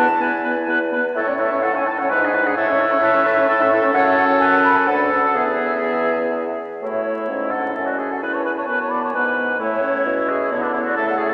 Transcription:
Already playing: E2 E4 A5
0.20 E2 B3 B4 G#5
0.44 B3 B4
0.67 E2 B3 B4
0.92 B3 B4
1.15 A2 E4 A4 C#5 E5
1.27 C#4 C#5 D5
1.39 E4 A4 E5
1.51 C#4 C#5
1.62 E4 A4 F#5
1.75 C#4 C#5 G#5
1.87 E4 A4 A5
1.99 C#4 C#5 F#5
2.09 G#2 E4 B4 G#5
2.22 D4 G#4
2.33 E4 B4
2.44 D4 G#4 F#5
2.56 A2 E4 A4 C#5 E5
2.68 C#4 C#5
2.80 E4 A4
2.92 C#4 C#5
3.02 E4 A4 B4
3.13 C#4 C#5
3.26 E4 A4
3.37 C#4 C#5
3.48 E4 A4
3.61 C#4 C#5
3.72 E4 A4
3.83 C#4 C#5
3.93 F#2 C#4 A4 C#5 F#5
4.05 E5
4.17 F#5
4.40 B4 G#5
4.54 A5
4.64 B5
4.76 G#5
4.87 D2 D4 A4 F#5
5.11 C#4
5.35 E2 B3 G#4 E5
6.81 A2 A3 E4 F#4 C#5
7.29 G#2 C#4 E4
7.51 D4 A4 F#5
7.74 F#2 C#4 A4 E5
7.86 F#4 D5
7.99 G#4 E5
8.10 A4 F#5
8.21 E2 C#4 E4 B4 G#5
8.34 C#5 A5
8.45 B4 G#5
8.56 C#5 A5
8.66 F#2 B3 B4 G#5
8.70 E4
8.78 C#5 A5
8.89 D5 B5
9.01 C#5 A5
9.11 G#2 B3 B4 G#5
9.58 A2 A3 E4 C#5
9.82 C#4
10.06 B2 F#4
10.28 G#4 E5
10.52 D3 B3 E4 C#5
10.62 D4 B4
10.74 E4 C#5
10.85 F#4 D5
10.96 C#3 A3 A4 E5
11.07 A4 F#5
11.18 G#4 E5
11.28 A4

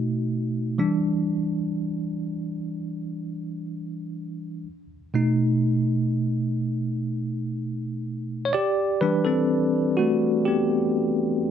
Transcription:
Already playing: B2 A3 D#4
0.78 E3 G3 D4
5.14 B2 A3 D#4
8.45 C#5
8.53 G4 D5
9.01 E3 G3 D4 B4
9.25 C4 A4
9.97 A3 F#4
10.45 B3 G4

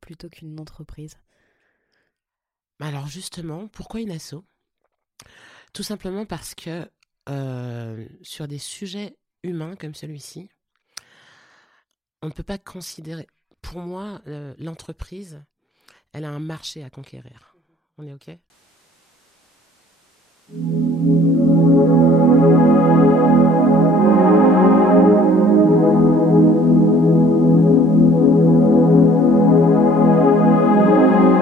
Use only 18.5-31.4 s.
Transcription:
20.47 E3 G#3 B3 C#4 G#4
23.87 F#3 C4 D#4 G#4
25.58 E3 B3 G#4
27.28 G#3 C#4
30.68 F#3 C4 D#4

